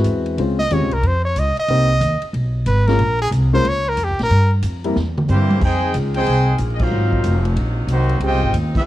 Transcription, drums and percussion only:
0.04 hi-hat pedal, ride
0.26 ride
0.38 ride
0.59 snare
0.70 hi-hat pedal, ride
0.91 ride
1.03 ride
1.36 hi-hat pedal, ride
1.57 ride
1.68 ride
2.01 hi-hat pedal, ride
2.22 ride
2.34 ride
2.66 hi-hat pedal, ride
2.88 snare, ride
2.99 ride
3.32 hi-hat pedal, ride
3.65 ride
3.97 hi-hat pedal, ride
4.19 snare, ride
4.31 ride
4.62 hi-hat pedal, ride
4.84 ride
4.96 snare
5.17 mid tom
5.28 hi-hat pedal, high tom
5.50 high tom
5.61 kick, crash
5.94 hi-hat pedal, ride
6.14 ride
6.26 ride
6.58 hi-hat pedal, ride
6.79 kick, crash
7.12 kick
7.24 hi-hat pedal, ride
7.45 ride
7.56 ride
7.88 hi-hat pedal, ride
8.09 ride
8.20 ride
8.54 hi-hat pedal, ride
8.75 kick, crash

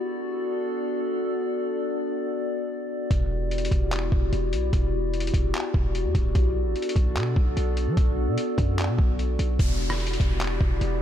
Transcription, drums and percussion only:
3.11 kick, closed hi-hat
3.51 closed hi-hat
3.58 closed hi-hat
3.65 closed hi-hat
3.71 kick, closed hi-hat
3.92 clap, closed hi-hat
4.12 kick
4.33 closed hi-hat
4.53 closed hi-hat
4.73 kick, closed hi-hat
5.14 closed hi-hat
5.20 closed hi-hat
5.27 closed hi-hat
5.34 kick, closed hi-hat
5.54 clap, closed hi-hat
5.74 kick
5.95 closed hi-hat
6.15 kick, closed hi-hat
6.35 kick, closed hi-hat
6.76 closed hi-hat
6.82 closed hi-hat
6.89 closed hi-hat
6.96 kick, closed hi-hat
7.16 clap, closed hi-hat
7.36 kick
7.57 closed hi-hat
7.77 closed hi-hat
7.97 kick, closed hi-hat
8.38 closed hi-hat
8.58 kick, closed hi-hat
8.78 clap, closed hi-hat
8.98 kick
9.19 closed hi-hat
9.39 closed hi-hat
9.59 kick, closed hi-hat
9.90 cross-stick
10.00 closed hi-hat
10.07 closed hi-hat
10.13 closed hi-hat
10.20 kick, closed hi-hat
10.40 clap, closed hi-hat
10.61 kick
10.81 closed hi-hat

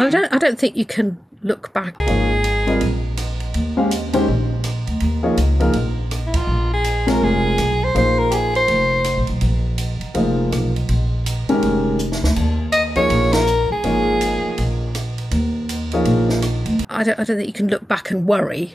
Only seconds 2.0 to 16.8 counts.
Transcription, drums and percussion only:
2.07 ride
2.44 hi-hat pedal, ride
2.67 ride
2.81 ride
3.17 cross-stick, hi-hat pedal, ride
3.40 ride
3.54 ride
3.91 hi-hat pedal, ride
4.13 ride
4.64 cross-stick, hi-hat pedal, ride
4.87 ride
5.00 ride
5.37 hi-hat pedal, ride
5.60 ride
5.73 ride
6.11 cross-stick, hi-hat pedal, ride
6.34 kick, ride
6.84 hi-hat pedal, ride
7.08 snare, ride
7.58 cross-stick, hi-hat pedal, ride
7.96 ride
8.32 hi-hat pedal, ride
8.55 ride
8.68 ride
9.04 cross-stick, hi-hat pedal, ride
9.27 ride
9.41 ride
9.78 hi-hat pedal, ride
10.01 ride
10.15 ride
10.52 cross-stick, hi-hat pedal, ride
10.76 ride
10.89 ride
11.26 hi-hat pedal, ride
11.49 ride
11.62 ride
11.99 hi-hat pedal
12.12 snare
12.24 snare
12.36 kick, crash
12.72 hi-hat pedal, ride
12.96 kick, ride
13.10 ride
13.33 snare, ride
13.47 hi-hat pedal
13.84 ride
14.21 hi-hat pedal, ride
14.58 ride
14.95 cross-stick, hi-hat pedal, ride
15.18 ride
15.31 ride
15.69 hi-hat pedal, ride
15.92 ride
16.05 ride
16.29 snare
16.42 cross-stick, hi-hat pedal, ride
16.66 ride
16.79 ride

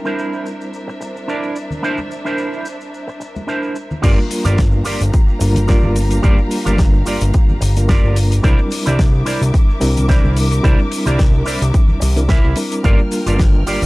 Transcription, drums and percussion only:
0.05 maracas
0.19 maracas
0.33 maracas
0.46 maracas
0.61 maracas
0.74 maracas
0.89 maracas
1.01 maracas
1.17 maracas
1.29 maracas
1.43 maracas
1.56 maracas
1.71 low conga, maracas
1.84 maracas
1.98 high conga, maracas
2.11 maracas
2.26 maracas
2.38 maracas
2.53 maracas
2.65 maracas
2.81 maracas
2.94 maracas
3.08 maracas
3.21 maracas
3.36 high conga, maracas
3.48 maracas
3.63 maracas
3.75 maracas
3.91 low conga, maracas
4.03 kick, closed hi-hat, crash, maracas, shaker
4.18 high conga, maracas
4.31 open hi-hat, maracas, shaker
4.45 closed hi-hat, low conga, shaker, maracas
4.58 kick, snare, closed hi-hat, maracas, shaker
4.72 maracas
4.85 open hi-hat, shaker, maracas
5.01 closed hi-hat, maracas, shaker
5.13 kick, closed hi-hat, maracas, shaker
5.28 maracas
5.41 open hi-hat, maracas, shaker
5.55 closed hi-hat, low conga, maracas, shaker
5.68 kick, snare, closed hi-hat, shaker, maracas
5.83 low conga, maracas
5.96 open hi-hat, maracas, shaker
6.11 closed hi-hat, maracas, shaker
6.23 kick, closed hi-hat, maracas, shaker
6.38 high conga, maracas
6.51 open hi-hat, maracas, shaker
6.66 closed hi-hat, low conga, maracas, shaker
6.78 kick, snare, closed hi-hat, shaker, maracas
6.94 maracas
7.06 open hi-hat, maracas, shaker
7.21 closed hi-hat, shaker, maracas
7.34 kick, closed hi-hat, shaker, maracas
7.49 low conga, maracas
7.61 open hi-hat, maracas, shaker
7.76 closed hi-hat, maracas, shaker
7.88 kick, snare, closed hi-hat, maracas, shaker
8.04 maracas
8.16 open hi-hat, shaker, maracas
8.32 closed hi-hat, maracas, shaker
8.43 kick, closed hi-hat, maracas, shaker
8.58 high conga, maracas
8.71 open hi-hat, maracas, shaker
8.86 closed hi-hat, low conga, shaker, maracas
8.99 kick, snare, closed hi-hat, maracas, shaker
9.14 maracas
9.26 open hi-hat, maracas, shaker
9.41 closed hi-hat, maracas, shaker
9.54 kick, closed hi-hat, maracas, shaker
9.70 maracas
9.81 open hi-hat, shaker, maracas
9.97 closed hi-hat, low conga, maracas, shaker
10.09 kick, snare, closed hi-hat, maracas, shaker
10.24 low conga, maracas
10.37 open hi-hat, maracas, shaker
10.51 closed hi-hat, maracas, shaker
10.64 kick, closed hi-hat, shaker, maracas
10.78 high conga, maracas
10.92 open hi-hat, maracas, shaker
11.06 closed hi-hat, low conga, maracas, shaker
11.19 kick, snare, closed hi-hat, shaker, maracas
11.33 maracas
11.46 open hi-hat, maracas, shaker
11.62 closed hi-hat, maracas, shaker
11.74 kick, closed hi-hat, maracas, shaker
11.88 low conga, maracas
12.01 open hi-hat, maracas, shaker
12.16 closed hi-hat, maracas, shaker
12.29 kick, snare, closed hi-hat, maracas, shaker
12.44 maracas
12.56 open hi-hat, maracas, shaker
12.71 closed hi-hat, shaker, maracas
12.84 kick, closed hi-hat, shaker, maracas
12.98 high conga, maracas
13.11 open hi-hat, maracas, shaker
13.26 closed hi-hat, low conga, maracas, shaker
13.38 kick, snare, closed hi-hat, maracas, shaker
13.53 maracas
13.67 open hi-hat, maracas, shaker
13.81 closed hi-hat, maracas

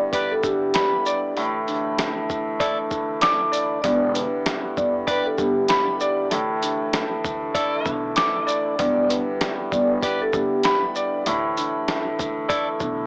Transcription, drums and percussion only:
0.13 kick, closed hi-hat
0.44 kick, shaker
0.74 snare, closed hi-hat
1.06 shaker
1.37 closed hi-hat
1.68 closed hi-hat, shaker
1.99 snare, closed hi-hat
2.30 kick, shaker
2.60 kick, closed hi-hat
2.91 kick, shaker
3.21 snare, closed hi-hat
3.53 closed hi-hat, shaker
3.84 kick, closed hi-hat
4.15 closed hi-hat, shaker
4.46 snare, closed hi-hat
4.77 kick, shaker
5.07 kick, closed hi-hat
5.38 kick, shaker
5.68 snare, closed hi-hat
6.00 shaker
6.31 closed hi-hat
6.63 closed hi-hat, shaker
6.93 snare, closed hi-hat
7.25 kick, shaker
7.55 kick, closed hi-hat
7.86 kick, shaker
8.16 snare, closed hi-hat
8.48 shaker
8.79 kick, closed hi-hat
9.10 closed hi-hat, shaker
9.41 snare, closed hi-hat
9.72 kick, shaker
10.02 kick, closed hi-hat
10.33 kick, shaker
10.63 snare, closed hi-hat
10.96 shaker
11.26 closed hi-hat
11.58 closed hi-hat, shaker
11.88 snare, closed hi-hat
12.19 kick, shaker
12.50 kick, closed hi-hat
12.80 kick, shaker

